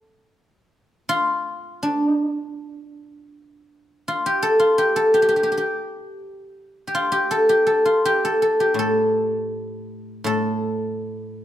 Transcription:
0, 0, Header, 1, 2, 480
1, 0, Start_track
1, 0, Tempo, 711744
1, 24, Time_signature, 2, 2, 24, 8
1, 984, Tempo, 739827
1, 2904, Tempo, 714286
1, 4824, Tempo, 750939
1, 6264, Tempo, 727273
1, 7532, End_track
2, 0, Start_track
2, 0, Title_t, "Guzheng"
2, 0, Program_c, 0, 107
2, 0, Note_on_c, 0, 69, 72
2, 0, Note_on_c, 0, 74, 70
2, 74, Note_off_c, 0, 74, 0
2, 544, Note_off_c, 0, 69, 0
2, 735, Note_on_c, 0, 65, 82
2, 1223, Note_on_c, 0, 62, 59
2, 2385, Note_off_c, 0, 65, 0
2, 2685, Note_on_c, 0, 65, 62
2, 2801, Note_on_c, 0, 67, 62
2, 2909, Note_on_c, 0, 69, 76
2, 3020, Note_off_c, 0, 65, 0
2, 3023, Note_on_c, 0, 65, 65
2, 3043, Note_off_c, 0, 62, 0
2, 3145, Note_off_c, 0, 67, 0
2, 3148, Note_on_c, 0, 67, 73
2, 3265, Note_off_c, 0, 69, 0
2, 3268, Note_on_c, 0, 69, 72
2, 3386, Note_off_c, 0, 67, 0
2, 3388, Note_on_c, 0, 67, 64
2, 3441, Note_off_c, 0, 67, 0
2, 3444, Note_on_c, 0, 67, 52
2, 3484, Note_off_c, 0, 67, 0
2, 3487, Note_on_c, 0, 67, 58
2, 3535, Note_off_c, 0, 67, 0
2, 3538, Note_on_c, 0, 67, 44
2, 3583, Note_off_c, 0, 67, 0
2, 3586, Note_on_c, 0, 67, 53
2, 3640, Note_off_c, 0, 67, 0
2, 3643, Note_on_c, 0, 67, 43
2, 3678, Note_off_c, 0, 67, 0
2, 3681, Note_on_c, 0, 67, 52
2, 4552, Note_off_c, 0, 67, 0
2, 4554, Note_on_c, 0, 67, 44
2, 4600, Note_off_c, 0, 65, 0
2, 4603, Note_on_c, 0, 65, 67
2, 4715, Note_off_c, 0, 67, 0
2, 4718, Note_on_c, 0, 67, 70
2, 4743, Note_off_c, 0, 69, 0
2, 4845, Note_on_c, 0, 69, 76
2, 4960, Note_off_c, 0, 67, 0
2, 4962, Note_on_c, 0, 67, 63
2, 5071, Note_off_c, 0, 69, 0
2, 5073, Note_on_c, 0, 69, 68
2, 5192, Note_off_c, 0, 65, 0
2, 5194, Note_on_c, 0, 65, 58
2, 5319, Note_off_c, 0, 67, 0
2, 5322, Note_on_c, 0, 67, 77
2, 5443, Note_off_c, 0, 69, 0
2, 5445, Note_on_c, 0, 69, 64
2, 5554, Note_off_c, 0, 69, 0
2, 5556, Note_on_c, 0, 69, 57
2, 5669, Note_off_c, 0, 67, 0
2, 5671, Note_on_c, 0, 67, 56
2, 5762, Note_on_c, 0, 45, 42
2, 5789, Note_off_c, 0, 69, 0
2, 5792, Note_on_c, 0, 69, 75
2, 6728, Note_off_c, 0, 45, 0
2, 6735, Note_on_c, 0, 45, 46
2, 6747, Note_off_c, 0, 69, 0
2, 6750, Note_on_c, 0, 69, 65
2, 6828, Note_off_c, 0, 65, 0
2, 7207, Note_off_c, 0, 67, 0
2, 7532, Note_off_c, 0, 45, 0
2, 7532, Note_off_c, 0, 69, 0
2, 7532, End_track
0, 0, End_of_file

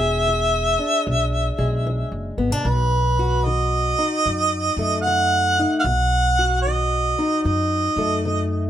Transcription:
0, 0, Header, 1, 4, 480
1, 0, Start_track
1, 0, Tempo, 797872
1, 1600, Time_signature, 4, 2, 24, 8
1, 5233, End_track
2, 0, Start_track
2, 0, Title_t, "Harmonica"
2, 0, Program_c, 0, 22
2, 0, Note_on_c, 0, 76, 102
2, 1411, Note_off_c, 0, 76, 0
2, 1594, Note_on_c, 0, 71, 89
2, 2076, Note_on_c, 0, 75, 104
2, 2085, Note_off_c, 0, 71, 0
2, 3014, Note_off_c, 0, 75, 0
2, 3017, Note_on_c, 0, 78, 109
2, 3456, Note_off_c, 0, 78, 0
2, 3488, Note_on_c, 0, 77, 75
2, 3489, Note_on_c, 0, 78, 106
2, 3498, Note_off_c, 0, 77, 0
2, 3978, Note_off_c, 0, 78, 0
2, 3982, Note_on_c, 0, 75, 98
2, 4448, Note_off_c, 0, 75, 0
2, 4469, Note_on_c, 0, 75, 93
2, 5233, Note_off_c, 0, 75, 0
2, 5233, End_track
3, 0, Start_track
3, 0, Title_t, "Steel-string acoustic guitar"
3, 0, Program_c, 1, 25
3, 0, Note_on_c, 1, 40, 72
3, 0, Note_on_c, 1, 68, 65
3, 128, Note_off_c, 1, 40, 0
3, 163, Note_on_c, 1, 52, 62
3, 474, Note_on_c, 1, 62, 52
3, 608, Note_off_c, 1, 52, 0
3, 641, Note_on_c, 1, 47, 62
3, 953, Note_on_c, 1, 56, 53
3, 1087, Note_off_c, 1, 47, 0
3, 1123, Note_on_c, 1, 52, 58
3, 1429, Note_off_c, 1, 62, 0
3, 1432, Note_on_c, 1, 59, 57
3, 1516, Note_off_c, 1, 59, 0
3, 1516, Note_on_c, 1, 62, 44
3, 1568, Note_off_c, 1, 52, 0
3, 1580, Note_off_c, 1, 56, 0
3, 1581, Note_off_c, 1, 68, 0
3, 1599, Note_on_c, 1, 47, 74
3, 1600, Note_off_c, 1, 62, 0
3, 1919, Note_on_c, 1, 66, 67
3, 2046, Note_off_c, 1, 47, 0
3, 2084, Note_on_c, 1, 51, 66
3, 2396, Note_on_c, 1, 63, 52
3, 2529, Note_off_c, 1, 51, 0
3, 2563, Note_on_c, 1, 42, 62
3, 2880, Note_on_c, 1, 57, 57
3, 3008, Note_off_c, 1, 42, 0
3, 3049, Note_on_c, 1, 51, 64
3, 3355, Note_off_c, 1, 63, 0
3, 3365, Note_on_c, 1, 63, 59
3, 3492, Note_off_c, 1, 51, 0
3, 3504, Note_off_c, 1, 66, 0
3, 3506, Note_off_c, 1, 63, 0
3, 3528, Note_on_c, 1, 47, 73
3, 3546, Note_off_c, 1, 57, 0
3, 3843, Note_on_c, 1, 66, 63
3, 3971, Note_off_c, 1, 47, 0
3, 4010, Note_on_c, 1, 51, 61
3, 4322, Note_on_c, 1, 63, 57
3, 4453, Note_off_c, 1, 51, 0
3, 4484, Note_on_c, 1, 42, 64
3, 4803, Note_on_c, 1, 57, 54
3, 4930, Note_off_c, 1, 42, 0
3, 4965, Note_on_c, 1, 51, 64
3, 5233, Note_off_c, 1, 51, 0
3, 5233, Note_off_c, 1, 57, 0
3, 5233, Note_off_c, 1, 63, 0
3, 5233, Note_off_c, 1, 66, 0
3, 5233, End_track
4, 0, Start_track
4, 0, Title_t, "Upright bass"
4, 0, Program_c, 2, 32
4, 0, Note_on_c, 2, 28, 106
4, 451, Note_off_c, 2, 28, 0
4, 642, Note_on_c, 2, 35, 87
4, 892, Note_off_c, 2, 35, 0
4, 953, Note_on_c, 2, 35, 90
4, 1212, Note_off_c, 2, 35, 0
4, 1273, Note_on_c, 2, 30, 77
4, 1415, Note_off_c, 2, 30, 0
4, 1429, Note_on_c, 2, 32, 73
4, 1503, Note_off_c, 2, 32, 0
4, 1507, Note_on_c, 2, 35, 75
4, 1586, Note_off_c, 2, 35, 0
4, 1593, Note_on_c, 2, 35, 103
4, 2364, Note_off_c, 2, 35, 0
4, 2561, Note_on_c, 2, 42, 87
4, 2811, Note_off_c, 2, 42, 0
4, 2868, Note_on_c, 2, 42, 91
4, 3388, Note_off_c, 2, 42, 0
4, 3516, Note_on_c, 2, 35, 103
4, 4286, Note_off_c, 2, 35, 0
4, 4482, Note_on_c, 2, 42, 88
4, 4732, Note_off_c, 2, 42, 0
4, 4791, Note_on_c, 2, 42, 93
4, 5233, Note_off_c, 2, 42, 0
4, 5233, End_track
0, 0, End_of_file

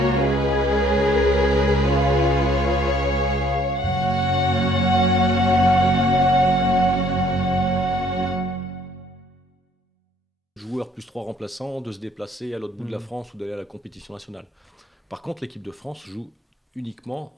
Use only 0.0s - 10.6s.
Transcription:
0, 0, Header, 1, 8, 480
1, 0, Start_track
1, 0, Key_signature, 6, "major"
1, 0, Tempo, 1048951
1, 588, Tempo, 1202405
1, 1068, Tempo, 1348315
1, 1547, Time_signature, 12, 3, 24, 8
1, 1548, Tempo, 1268499
1, 4093, End_track
2, 0, Start_track
2, 0, Title_t, "Flute section"
2, 0, Program_c, 0, 73
2, 0, Note_on_c, 0, 77, 57
2, 103, Note_off_c, 0, 77, 0
2, 108, Note_on_c, 0, 75, 50
2, 340, Note_off_c, 0, 75, 0
2, 340, Note_on_c, 0, 73, 51
2, 821, Note_on_c, 0, 77, 59
2, 822, Note_off_c, 0, 73, 0
2, 1533, Note_off_c, 0, 77, 0
2, 1545, Note_on_c, 0, 78, 52
2, 3228, Note_off_c, 0, 78, 0
2, 4093, End_track
3, 0, Start_track
3, 0, Title_t, "Violin section"
3, 0, Program_c, 1, 48
3, 0, Note_on_c, 1, 73, 54
3, 83, Note_on_c, 1, 71, 46
3, 96, Note_off_c, 1, 73, 0
3, 325, Note_on_c, 1, 70, 53
3, 327, Note_off_c, 1, 71, 0
3, 806, Note_off_c, 1, 70, 0
3, 816, Note_on_c, 1, 73, 55
3, 1545, Note_off_c, 1, 73, 0
3, 1545, Note_on_c, 1, 78, 46
3, 3227, Note_off_c, 1, 78, 0
3, 4093, End_track
4, 0, Start_track
4, 0, Title_t, "Violin section"
4, 0, Program_c, 2, 48
4, 0, Note_on_c, 2, 66, 50
4, 0, Note_on_c, 2, 70, 46
4, 101, Note_off_c, 2, 66, 0
4, 101, Note_off_c, 2, 70, 0
4, 104, Note_on_c, 2, 68, 47
4, 105, Note_on_c, 2, 71, 45
4, 1415, Note_off_c, 2, 68, 0
4, 1430, Note_off_c, 2, 71, 0
4, 1547, Note_on_c, 2, 66, 39
4, 1547, Note_on_c, 2, 73, 42
4, 3230, Note_off_c, 2, 66, 0
4, 3230, Note_off_c, 2, 73, 0
4, 4093, End_track
5, 0, Start_track
5, 0, Title_t, "Cello section"
5, 0, Program_c, 3, 48
5, 0, Note_on_c, 3, 66, 48
5, 99, Note_off_c, 3, 66, 0
5, 100, Note_on_c, 3, 68, 46
5, 820, Note_off_c, 3, 68, 0
5, 820, Note_on_c, 3, 65, 42
5, 1178, Note_off_c, 3, 65, 0
5, 1548, Note_on_c, 3, 42, 47
5, 3230, Note_off_c, 3, 42, 0
5, 4093, End_track
6, 0, Start_track
6, 0, Title_t, "Viola section"
6, 0, Program_c, 4, 48
6, 0, Note_on_c, 4, 58, 54
6, 0, Note_on_c, 4, 61, 50
6, 84, Note_off_c, 4, 58, 0
6, 103, Note_on_c, 4, 56, 49
6, 1414, Note_off_c, 4, 61, 0
6, 1429, Note_off_c, 4, 56, 0
6, 1545, Note_on_c, 4, 61, 47
6, 1546, Note_on_c, 4, 58, 43
6, 3228, Note_off_c, 4, 58, 0
6, 3228, Note_off_c, 4, 61, 0
6, 4093, End_track
7, 0, Start_track
7, 0, Title_t, "Timpani"
7, 0, Program_c, 5, 47
7, 1548, Note_on_c, 5, 42, 33
7, 3231, Note_off_c, 5, 42, 0
7, 4093, End_track
8, 0, Start_track
8, 0, Title_t, "Double bass section"
8, 0, Program_c, 6, 48
8, 0, Note_on_c, 6, 37, 53
8, 1413, Note_off_c, 6, 37, 0
8, 1548, Note_on_c, 6, 30, 44
8, 3231, Note_off_c, 6, 30, 0
8, 4093, End_track
0, 0, End_of_file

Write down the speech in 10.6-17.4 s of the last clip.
joueurs plus 3 remplaçants, de se déplacer à l'autre bout de la Mhm. France ou d'aller à la compétition nationale. Par contre, l'équipe de France joue uniquement